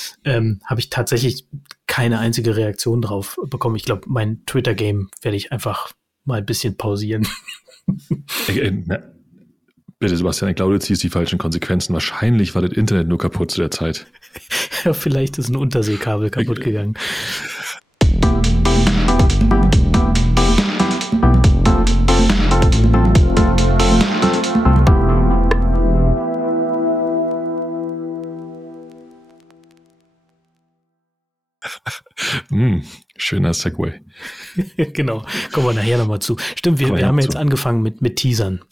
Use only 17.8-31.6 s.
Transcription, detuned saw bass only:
18.01 18.86 E1 loud
18.87 19.28 E1 medium
19.30 19.71 G1 medium
19.73 20.57 E1 loud
21.23 21.42 B1 medium
21.44 22.28 F1 loud
22.30 22.71 F1 medium
22.72 23.14 A1 medium
23.15 24.00 F1 loud
24.65 24.85 C2 medium
24.87 26.11 E1 loud

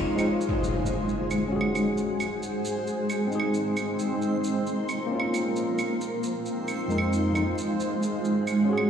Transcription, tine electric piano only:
0.00 0.15 G#3 medium
0.00 0.16 C4 medium
0.00 0.17 D#4 loud
0.16 0.25 G#3 medium
0.16 0.26 C4 medium
0.20 0.27 D#4 loud
1.48 2.25 C#4 medium
1.48 2.27 F#4 medium
1.56 2.29 G#4 medium
3.27 4.04 C4 medium
3.27 4.06 D#4 medium
3.35 4.08 G#4 medium
5.07 5.83 A#3 medium
5.11 5.85 C#4 medium
5.11 5.87 F4 medium
6.88 7.31 F2 medium
6.88 7.32 G#3 medium
6.88 7.32 C4 medium
6.92 7.33 D#4 medium
7.33 7.41 F2 medium
7.33 7.42 G#3 medium
7.33 7.43 C4 medium
7.33 7.43 D#4 medium
8.65 8.89 C#4 medium
8.69 8.89 F#4 medium
8.69 8.89 G#4 medium

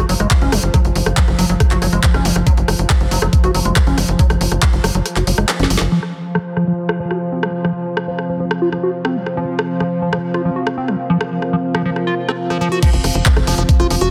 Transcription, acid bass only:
0.09 0.14 F#3 medium
0.20 0.28 G#3 medium
0.42 0.54 C#4 medium
0.52 0.60 F#3 medium
0.74 0.82 F#3 loud
1.17 1.20 F#3 medium
1.39 1.46 F#3 medium
1.49 1.55 F#3 medium
1.71 1.79 F#4 medium
1.82 1.87 F#3 medium
1.93 2.00 G#3 medium
2.14 2.26 C#4 medium
2.25 2.33 F#3 medium
2.47 2.54 F#3 loud
2.90 2.93 F#3 medium
3.11 3.19 F#3 medium
3.22 3.27 F#3 medium
3.44 3.51 F#4 medium
3.54 3.60 F#3 medium
3.65 3.73 G#3 medium
3.87 3.99 C#4 medium
3.98 4.05 F#3 medium
4.19 4.27 F#3 loud
4.62 4.65 F#3 medium
4.84 4.92 F#3 medium
4.95 5.00 F#3 medium
5.16 5.24 F#4 medium
5.27 5.32 F#3 medium
5.38 5.46 G#3 medium
5.59 5.72 C#4 medium
5.70 5.78 F#3 medium
5.92 6.00 F3 loud
6.35 6.38 F3 medium
6.57 6.64 F3 medium
6.67 6.73 F3 medium
6.89 6.97 F4 medium
7.00 7.05 F3 medium
7.11 7.18 F#4 medium
7.32 7.44 C4 medium
7.43 7.51 F3 medium
7.65 7.72 F3 loud
8.08 8.11 F3 medium
8.29 8.37 F3 medium
8.40 8.45 F3 medium
8.62 8.69 F4 medium
8.72 8.78 F3 medium
8.83 8.91 F#4 medium
9.05 9.17 C4 medium
9.16 9.23 F3 medium
9.37 9.45 F3 loud
9.80 9.83 F3 medium
10.02 10.10 F3 medium
10.13 10.18 F3 medium
10.34 10.42 F4 medium
10.45 10.50 F3 medium
10.56 10.64 F#4 medium
10.77 10.90 C4 medium
10.88 10.96 F3 medium
11.10 11.18 F3 loud
11.53 11.56 F3 medium
11.75 11.82 F3 medium
11.85 11.91 F3 medium
12.07 12.15 F4 medium
12.29 12.32 C4 medium
12.50 12.58 F3 medium
12.61 12.69 F3 loud
12.72 12.79 F#4 medium
12.82 12.90 F3 loud
13.26 13.29 F3 medium
13.47 13.55 F3 medium
13.58 13.63 F3 medium
13.80 13.87 F4 medium
13.90 13.96 F3 medium
14.01 14.09 F#4 medium

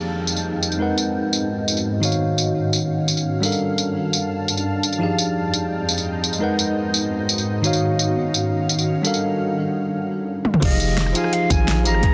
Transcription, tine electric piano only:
0.00 0.77 F3 medium
0.00 0.77 D#4 medium
0.00 0.78 G4 medium
0.00 0.78 G#4 medium
0.00 0.79 F5 medium
0.78 2.00 G#3 medium
0.78 2.00 D#4 medium
0.78 2.01 A#4 medium
0.78 2.01 B4 medium
0.82 2.02 F#5 medium
2.00 3.40 D#3 medium
2.00 3.40 D#4 medium
2.00 3.41 F#4 medium
2.00 3.42 C#5 medium
2.05 3.42 F5 medium
3.41 4.98 G3 medium
3.41 4.98 D4 medium
3.41 4.99 A4 medium
3.41 5.00 A#4 medium
3.46 5.00 F5 medium
4.99 6.38 F3 medium
4.99 6.39 D#4 medium
4.99 6.39 G4 medium
4.99 6.40 G#4 medium
5.03 6.41 F5 medium
6.39 7.61 G#3 medium
6.39 7.61 D#4 medium
6.39 7.62 A#4 medium
6.39 7.63 B4 medium
6.44 7.63 F#5 medium
7.62 9.01 D#3 medium
7.62 9.02 D#4 medium
7.62 9.03 F#4 medium
7.62 9.03 C#5 medium
7.67 9.04 F5 medium
9.02 10.59 G3 medium
9.02 10.60 D4 medium
9.02 10.60 A4 medium
9.02 10.61 A#4 medium
9.07 10.62 F5 medium
10.60 11.11 F3 loud
10.60 11.12 D#4 medium
10.60 11.13 G4 medium
10.60 11.14 G#4 medium
10.65 11.14 F5 loud
11.12 11.82 F3 medium
11.12 11.82 D#4 medium
11.12 11.83 F4 medium
11.12 11.84 G#4 medium
11.17 11.84 F5 loud
11.84 12.00 F3 medium
11.84 12.00 D#4 medium
11.84 12.01 G4 medium
11.84 12.01 G#4 medium
11.84 12.01 F5 medium
12.00 12.13 G#3 medium
12.00 12.13 D#4 medium
12.00 12.13 G#4 medium
12.00 12.13 B4 medium
12.05 12.13 G#5 loud

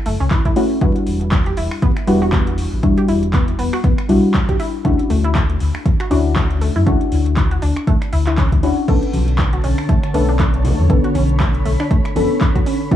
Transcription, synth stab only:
0.56 0.79 A3 loud
0.56 0.79 C#4 medium
0.56 0.79 E4 medium
0.56 0.79 F#4 loud
0.81 2.05 G3 medium
0.81 2.05 D4 medium
0.81 2.05 E4 medium
0.81 2.05 F#4 loud
2.07 2.80 G3 medium
2.07 2.80 D4 medium
2.07 2.81 E4 medium
2.07 2.81 F#4 loud
2.83 4.06 G3 medium
2.83 4.07 D4 medium
2.83 4.07 E4 medium
2.83 4.07 F#4 loud
4.09 4.82 G3 medium
4.09 4.82 D4 medium
4.09 4.82 E4 medium
4.09 4.82 F#4 loud
4.84 6.08 C#4 medium
4.84 6.08 D4 medium
4.84 6.08 E4 medium
4.84 6.09 F#4 loud
6.10 6.84 C#4 medium
6.10 6.84 D4 medium
6.10 6.84 E4 medium
6.10 6.84 F#4 loud
6.86 8.10 C#4 medium
6.86 8.10 D4 medium
6.86 8.10 E4 medium
6.86 8.10 F#4 loud
8.63 8.85 C#4 medium
8.63 8.86 D4 medium
8.63 8.86 E4 medium
8.63 8.86 F#4 loud
8.88 10.11 B3 medium
8.88 10.12 C#4 medium
8.88 10.12 D4 medium
8.88 10.12 A4 loud
10.14 10.87 B3 medium
10.14 10.87 C#4 medium
10.14 10.87 D4 medium
10.14 10.88 A4 loud
10.89 12.13 B3 medium
10.89 12.13 C#4 medium
10.89 12.13 D4 medium
10.89 12.14 A4 loud
12.15 12.89 B3 medium
12.15 12.89 C#4 medium
12.15 12.89 D4 medium
12.15 12.89 A4 loud
12.91 12.96 A3 medium
12.91 12.96 C#4 medium
12.91 12.96 E4 medium
12.91 12.96 F#4 loud

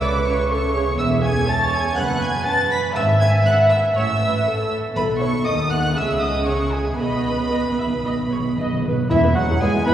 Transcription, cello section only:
0.00 0.94 C#3 medium
0.98 1.39 E2 medium
1.97 2.38 F#2 medium
2.95 3.37 G#2 medium
3.95 4.37 A2 medium
4.95 5.42 B2 medium
5.45 5.95 D#3 medium
5.95 6.99 C#3 medium
6.99 8.85 B2 medium
9.10 9.34 E3 medium
9.36 9.44 F#3 medium
9.61 9.69 G#3 medium
9.86 9.94 B3 medium

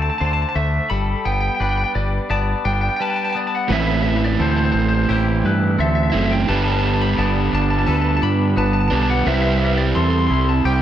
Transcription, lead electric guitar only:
0.02 0.09 A5 loud
0.10 0.18 A5 medium
0.18 0.25 A5 medium
0.25 0.33 A5 medium
0.33 0.41 A5 medium
0.42 0.48 A5 medium
0.49 0.57 A5 medium
0.56 0.92 E5 medium
0.90 1.26 B5 medium
1.25 1.31 G5 medium
1.32 1.39 G5 medium
1.40 1.47 G5 medium
1.47 1.54 G5 medium
1.55 1.61 G5 medium
1.62 1.68 G5 medium
1.69 1.76 G5 medium
1.77 1.83 G5 medium
1.84 1.91 G5 medium
1.95 2.31 D5 medium
2.30 2.66 A5 medium
2.65 2.73 G5 medium
2.73 2.81 G5 medium
2.81 2.89 G5 medium
2.89 2.96 G5 medium
2.96 3.04 G5 medium
3.02 3.12 G5 medium
3.02 3.09 A5 loud
3.10 3.21 G5 medium
3.10 3.16 A5 medium
3.16 3.24 A5 medium
3.22 3.29 G5 medium
3.22 3.32 A5 medium
3.30 3.38 G5 medium
3.30 3.39 A5 medium
3.36 3.68 D5 medium
3.36 3.47 A5 medium
3.47 3.55 A5 medium
3.55 3.71 F#5 medium
3.72 3.78 E5 medium
3.79 3.86 E5 medium
3.87 3.94 E5 medium
3.94 4.02 E5 medium
4.02 4.08 E5 medium
4.08 4.16 E5 medium
4.17 4.24 E5 medium
4.25 4.41 D5 medium
4.42 4.49 C5 medium
4.50 4.56 C5 medium
4.57 4.64 C5 medium
4.65 4.72 C5 medium
4.72 4.79 C5 medium
4.80 4.87 C5 medium
4.88 4.94 C5 medium
4.94 5.02 C5 medium
5.03 5.11 C5 medium
5.11 5.45 C5 loud
5.46 5.80 B4 medium
5.80 5.88 E5 loud
5.88 5.95 E5 medium
5.95 6.03 E5 loud
6.03 6.09 E5 medium
6.10 6.17 E5 loud
6.18 6.25 E5 medium
6.26 6.33 E5 medium
6.31 6.48 G5 loud
6.49 6.56 A5 loud
6.64 6.71 A5 medium
6.72 6.78 A5 medium
6.79 6.86 A5 loud
6.87 6.94 A5 medium
6.94 7.02 A5 medium
7.02 7.19 B5 loud
7.19 7.53 A5 loud
7.55 7.62 A5 loud
7.62 7.70 A5 medium
7.70 7.78 A5 medium
7.79 7.86 A5 medium
7.86 7.94 A5 loud
7.94 8.01 A5 medium
8.01 8.08 A5 loud
8.09 8.16 A5 medium
8.17 8.24 A5 medium
8.23 8.55 B5 loud
8.58 8.65 A5 loud
8.66 8.73 A5 medium
8.73 8.80 A5 loud
8.80 8.87 A5 loud
8.88 8.95 A5 loud
8.95 9.02 A5 medium
9.03 9.10 A5 loud
9.10 9.25 F#5 loud
9.27 9.34 E5 medium
9.34 9.41 E5 medium
9.42 9.49 E5 medium
9.50 9.58 E5 medium
9.58 9.64 E5 medium
9.65 9.72 E5 medium
9.72 9.77 E5 medium
9.78 9.96 D5 loud
9.95 10.02 C6 loud
10.03 10.10 C6 medium
10.10 10.18 C6 loud
10.18 10.26 C6 loud
10.27 10.33 C6 loud
10.34 10.41 C6 medium
10.41 10.49 C6 loud
10.49 10.64 A5 loud
10.65 10.73 G5 loud
10.74 10.81 G5 medium

